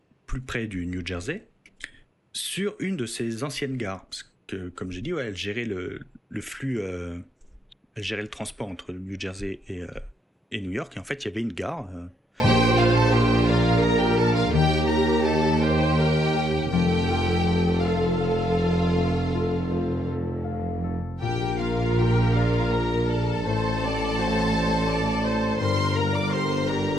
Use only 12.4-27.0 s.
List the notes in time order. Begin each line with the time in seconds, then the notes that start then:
Already playing: C5
12.43 A#1 A#2 G4 G5
12.77 A#3 F4 F5
12.93 A4 A5
13.11 F4 G4 G5
13.46 F4 A#4 D5 F5
13.82 A#4 A#5
13.99 G4 G5
14.18 A4 D5 A5
14.35 F4 F5
14.51 D#2 D#3 G4 G5
14.87 D#4 A#4 A#5
15.23 A4 D#5 A5
15.59 G4 A#4 C5 G5
15.98 A#4 D#5
16.35 G4 A#4
16.69 F1 F2 F3 A4 G5
16.74 G4
17.10 F4
17.47 C5
17.82 F4 A4 F5
18.20 F5
18.58 A4
18.97 A3
19.35 F4
19.71 C5
20.07 A4
20.44 F5
20.84 A4
21.21 A#1 A#2 G4 A#4 G5
21.60 A#3 F4 F5
21.98 F4 G4 G5
22.35 F4 D5 F5
22.71 A#4 A#5
23.08 A4 D5 A5
23.45 A1 A2 C5
23.82 C4 D5
24.18 F#4 C5
24.53 C5 D5
24.89 C5 D5
25.23 C5 D5
25.59 G1 G2 A#4 C5 C6
25.94 A#3 A#4 A#5
26.13 D5 D6
26.31 G4 C5 C6
26.67 G4 A#4 D5 A#5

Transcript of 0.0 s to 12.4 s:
plus près du New Jersey, sur une de ses anciennes gares. Parce que, comme j'ai dit, ouais, elle gérait le, flux, euh, elle gérait le transport entre New Jersey et, euh, et New York. Et en fait, il y avait une gare